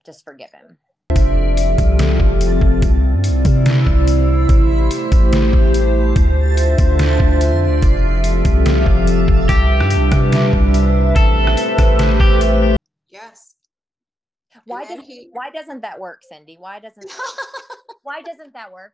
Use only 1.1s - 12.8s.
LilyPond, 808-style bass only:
\new Staff \with { instrumentName = "808-style bass" } { \clef bass \time 4/4 \key c \major \tempo 4 = 144 f,,4. c,4 f,,4 f,,8 | c,8. g,16. c,16. c4 c,4. | a,,4 r8 a,,4 a,,4. | d,4. d,4 d,8. f,16. d,16. |
f,,4. c,4 f,,4 f,,8 | c,8. g,16. c,16. c4 c,4. | a,,4 r8 a,,4 a,,4. | }